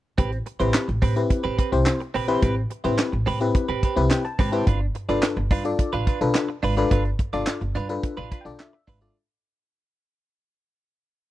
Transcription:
0.18 upright bass A1, clean electric guitar C4 G4 B4, kick, closed hi-hat
0.32 muted clean electric guitar stroke, closed hi-hat
0.46 muted clean electric guitar stroke, closed hi-hat
0.59 upright bass A1, fm electric piano C4 E4 G4 B4, clean electric guitar C4 G4 C5, closed hi-hat
0.74 snare, clap, closed hi-hat
0.88 upright bass A1, muted clean electric guitar stroke, closed hi-hat
1.02 upright bass A2, clean electric guitar C4 G4 B4, kick, open hi-hat
1.16 fm electric piano C4 E4 G4 B4, muted clean electric guitar stroke, closed hi-hat
1.30 muted clean electric guitar stroke, kick, closed hi-hat
1.44 upright bass A1, clean electric guitar C4 G4 B4
1.58 clean electric guitar C4 G4 B4, kick, closed hi-hat
1.72 upright bass C2, fm electric piano C4 E4 G4 C5, muted clean electric guitar stroke, closed hi-hat
1.86 muted clean electric guitar stroke, snare, clap, closed hi-hat
2.01 muted clean electric guitar stroke, closed hi-hat
2.14 upright bass A#1, clean electric guitar C4 G4 B4, open hi-hat
2.28 fm electric piano C4 E4 G4 B4, clean electric guitar C4 G4 C5, closed hi-hat
2.42 upright bass A1, clean electric guitar C4 G4 B4, kick, closed hi-hat
2.56 muted clean electric guitar stroke
2.70 muted clean electric guitar stroke, closed hi-hat
2.84 upright bass A1, fm electric piano C4 E4 G4 B4, clean electric guitar C4 G4 C5, closed hi-hat
2.99 snare, clap, closed hi-hat
3.13 upright bass A1, muted clean electric guitar stroke
3.26 upright bass A2, clean electric guitar C4 G4 B4, open hi-hat
3.41 fm electric piano C4 E4 G4 B4, muted clean electric guitar stroke, closed hi-hat
3.55 muted clean electric guitar stroke, kick, closed hi-hat
3.69 upright bass A1, clean electric guitar C4 G4 B4
3.83 clean electric guitar C4 G4 B4, kick, closed hi-hat
3.96 upright bass C2, fm electric piano C4 E4 G4 B4, muted clean electric guitar stroke, closed hi-hat
4.11 fm electric piano G5, muted clean electric guitar stroke, snare, clap, closed hi-hat
4.25 fm electric piano A5, muted clean electric guitar stroke, closed hi-hat
4.39 upright bass G#1, clean electric guitar C4 G4 B4, kick, open hi-hat
4.52 fm electric piano C4 E4 G4 B4, clean electric guitar C4 G4 C5, closed hi-hat
4.67 upright bass G1, clean electric guitar D4 F4 B4, kick, closed hi-hat
4.81 muted clean electric guitar stroke
4.95 muted clean electric guitar stroke, closed hi-hat
5.09 upright bass G1, fm electric piano D4 F4 A4 B4, clean electric guitar D4 F4 D5, closed hi-hat
5.23 snare, clap, closed hi-hat
5.37 upright bass G1, muted clean electric guitar stroke
5.51 upright bass G2, clean electric guitar D4 F4 B4, kick, open hi-hat
5.65 fm electric piano D4 F4 A4 D5, muted clean electric guitar stroke, closed hi-hat
5.79 muted clean electric guitar stroke, kick, closed hi-hat
5.93 upright bass A1, clean electric guitar D4 F4 B4, closed hi-hat
6.07 clean electric guitar D4 F4 B4, kick, closed hi-hat
6.21 upright bass B1, fm electric piano D4 F4 A4 B4, muted clean electric guitar stroke, closed hi-hat
6.35 muted clean electric guitar stroke, snare, clap, closed hi-hat
6.49 muted clean electric guitar stroke
6.63 upright bass G#1, clean electric guitar D4 F4 B4, open hi-hat
6.77 fm electric piano D4 F4 A4 B4, clean electric guitar D4 F4 D5, closed hi-hat
6.91 upright bass G1, clean electric guitar D4 F4 B4, kick, closed hi-hat
7.05 muted clean electric guitar stroke, closed hi-hat
7.19 muted clean electric guitar stroke, kick, closed hi-hat
7.33 upright bass G1, fm electric piano D4 F4 A4 D5, clean electric guitar D4 F4 D5, closed hi-hat
7.47 snare, clap, closed hi-hat
7.61 upright bass G1, muted clean electric guitar stroke, closed hi-hat
7.75 upright bass G2, clean electric guitar D4 F4 B4, closed hi-hat
7.89 fm electric piano D4 F4 A4 B4, muted clean electric guitar stroke, closed hi-hat
8.03 muted clean electric guitar stroke, kick, closed hi-hat
8.17 upright bass A1, clean electric guitar D4 F4 B4
8.31 clean electric guitar D4 F4 B4, fm electric piano B5, kick, closed hi-hat
8.41 fm electric piano G5
8.45 upright bass B1, fm electric piano D4 F4 A4 D5, muted clean electric guitar stroke, closed hi-hat
8.59 fm electric piano E5, muted clean electric guitar stroke, snare, clap, closed hi-hat
8.73 muted clean electric guitar stroke
8.87 upright bass G#1, clean electric guitar D4 F4 B4, kick, open hi-hat
9.01 fm electric piano D4 F4 A4 D5, clean electric guitar D4 D5

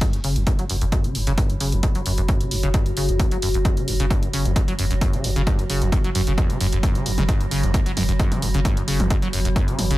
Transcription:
Already playing: synth drone F#3
0.01 acid bass G2, kick, closed hi-hat
0.13 sub bass F#1, acid bass F#2, closed hi-hat
0.24 sub bass F#1, acid bass C#3, open hi-hat
0.36 sub bass F#1, acid bass E2, closed hi-hat
0.47 acid bass F#2, kick, closed hi-hat
0.59 sub bass F#1, acid bass F#3, closed hi-hat
0.69 sub bass F#1, acid bass F#2, open hi-hat
0.81 sub bass F#1, acid bass F#2, closed hi-hat
0.92 acid bass F#2, kick, closed hi-hat
1.04 sub bass F#1, acid bass C#3, closed hi-hat
1.15 sub bass F#1, acid bass F#2, open hi-hat
1.27 sub bass F#1, acid bass C#3, closed hi-hat
1.38 acid bass G2, kick, closed hi-hat
1.50 sub bass F#1, acid bass F#2, closed hi-hat
1.60 sub bass F#1, acid bass C#3, open hi-hat
1.72 sub bass F#1, acid bass E2, closed hi-hat
1.83 acid bass F#2, kick, closed hi-hat
1.95 sub bass F#1, acid bass F#3, closed hi-hat
2.06 sub bass F#1, acid bass F#2, open hi-hat
2.18 sub bass F#1, acid bass F#2, closed hi-hat
2.28 acid bass F#2, kick, closed hi-hat
2.41 sub bass F#1, acid bass C#3, closed hi-hat
2.51 sub bass F#1, acid bass F#2, open hi-hat
2.63 sub bass F#1, acid bass C#3, closed hi-hat
2.74 acid bass G2, kick, closed hi-hat
2.86 sub bass F#1, acid bass F#2, closed hi-hat
2.97 sub bass F#1, acid bass C#3, open hi-hat
3.09 sub bass F#1, acid bass E2, closed hi-hat
3.19 acid bass F#2, kick, closed hi-hat
3.31 sub bass F#1, acid bass F#3, closed hi-hat
3.42 sub bass F#1, acid bass F#2, open hi-hat
3.54 sub bass F#1, acid bass F#2, closed hi-hat
3.65 acid bass F#2, kick, closed hi-hat
3.77 sub bass F#1, acid bass C#3, closed hi-hat
3.88 sub bass F#1, acid bass F#2, open hi-hat
4.00 sub bass F#1, acid bass C#3, closed hi-hat
4.10 acid bass G2, kick, closed hi-hat
4.22 sub bass F#1, acid bass F#2, closed hi-hat
4.33 sub bass F#1, acid bass C#3, open hi-hat
4.45 sub bass F#1, acid bass E2, closed hi-hat
4.56 acid bass F#2, kick, closed hi-hat
4.68 sub bass F#1, acid bass F#3, closed hi-hat
4.79 sub bass F#1, acid bass F#2, open hi-hat
4.91 sub bass F#1, acid bass F#2, closed hi-hat
5.01 acid bass F#2, kick, closed hi-hat
5.13 sub bass F#1, acid bass C#3, closed hi-hat
5.24 sub bass F#1, acid bass F#2, open hi-hat
5.36 sub bass F#1, acid bass C#3, closed hi-hat
5.47 acid bass G2, kick, closed hi-hat
5.59 sub bass F#1, acid bass F#2, closed hi-hat
5.70 sub bass F#1, acid bass C#3, open hi-hat
5.82 sub bass F#1, acid bass E2, closed hi-hat
5.92 acid bass F#2, kick, closed hi-hat
6.04 sub bass F#1, acid bass F#3, closed hi-hat
6.15 sub bass F#1, acid bass F#2, open hi-hat
6.27 sub bass F#1, acid bass C#3, closed hi-hat
6.38 acid bass E2, kick, closed hi-hat
6.50 sub bass F#1, acid bass C#3, closed hi-hat
6.60 sub bass F#1, acid bass F#2, open hi-hat
6.72 sub bass F#1, acid bass F#2, closed hi-hat
6.83 acid bass F#2, kick, closed hi-hat
6.95 sub bass F#1, acid bass C#3, closed hi-hat
7.06 sub bass F#1, acid bass F#2, open hi-hat
7.18 sub bass F#1, acid bass C#3, closed hi-hat, mid tom
7.29 acid bass G2, kick, closed hi-hat
7.40 sub bass F#1, acid bass F#2, closed hi-hat
7.51 sub bass F#1, acid bass C#3, open hi-hat
7.63 sub bass F#1, acid bass E2, closed hi-hat
7.74 acid bass F#2, kick, closed hi-hat
7.86 sub bass F#1, acid bass F#3, closed hi-hat
7.97 sub bass F#1, acid bass F#2, open hi-hat, mid tom
8.09 sub bass F#1, acid bass F#2, closed hi-hat
8.19 acid bass F#2, kick, closed hi-hat
8.31 sub bass F#1, acid bass C#3, closed hi-hat, mid tom
8.42 sub bass F#1, acid bass F#2, open hi-hat
8.54 sub bass F#1, acid bass C#3, closed hi-hat
8.65 acid bass G2, kick, closed hi-hat
8.77 sub bass F#1, acid bass F#2, closed hi-hat
8.87 sub bass F#1, acid bass C#3, open hi-hat
9.00 sub bass F#1, acid bass E2, closed hi-hat, mid tom
9.10 acid bass F#2, kick, closed hi-hat
9.22 sub bass F#1, acid bass F#3, closed hi-hat
9.33 sub bass F#1, acid bass F#2, open hi-hat
9.45 sub bass F#1, acid bass F#2, closed hi-hat
9.56 acid bass F#2, kick, closed hi-hat
9.68 sub bass F#1, acid bass C#3, closed hi-hat
9.79 sub bass F#1, acid bass F#2, open hi-hat, mid tom
9.91 sub bass F#1, acid bass C#3, closed hi-hat

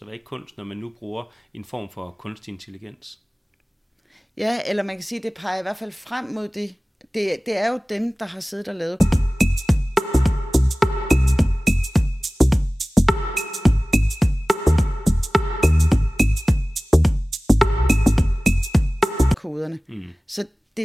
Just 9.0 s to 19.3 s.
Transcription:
9.00 fm bass D#1, cabasa
9.12 fm bass F1, kick, cabasa
9.40 fm bass F1, cabasa, claves
9.57 cabasa
9.69 kick, cabasa
9.97 cross-stick, cabasa
10.14 fm bass C2, cabasa
10.26 kick, cabasa
10.54 fm bass C2, cabasa
10.71 cabasa
10.82 kick, cross-stick, cabasa
11.10 fm bass C2, cabasa, claves
11.28 cabasa
11.39 fm bass F1, kick, cabasa
11.67 fm bass F1, cabasa, claves
11.84 cabasa
11.95 kick, cabasa
12.24 cabasa
12.40 fm bass C2, cabasa
12.52 kick, cabasa
12.80 cabasa
12.97 fm bass F1, cabasa
13.08 kick, cross-stick, cabasa
13.37 cabasa, claves
13.54 cabasa
13.65 fm bass G#1, kick, cabasa
13.93 fm bass G#1, cabasa, claves
14.10 cabasa
14.22 kick, cabasa
14.50 cross-stick, cabasa
14.67 fm bass D#2, cabasa
14.78 kick, cabasa
15.07 fm bass D#1, cabasa
15.23 cabasa
15.35 kick, cross-stick, cabasa
15.63 fm bass D#2, cabasa, claves
15.80 cabasa
15.92 fm bass G#1, kick, cabasa
16.19 fm bass G#1, cabasa, claves
16.37 cabasa
16.48 kick, cabasa
16.76 cabasa
16.93 fm bass D#2, cabasa
17.05 kick, cabasa
17.33 cabasa
17.49 fm bass G#1, cabasa
17.61 kick, cross-stick, cabasa
17.78 fm bass C2
17.89 fm bass G#1, cabasa, claves
18.06 fm bass G#1, cabasa
18.18 fm bass F1, kick, cabasa
18.46 fm bass F1, cabasa, claves
18.63 cabasa
18.75 kick, cabasa
19.03 cross-stick, cabasa
19.20 fm bass C2, cabasa
19.31 cabasa

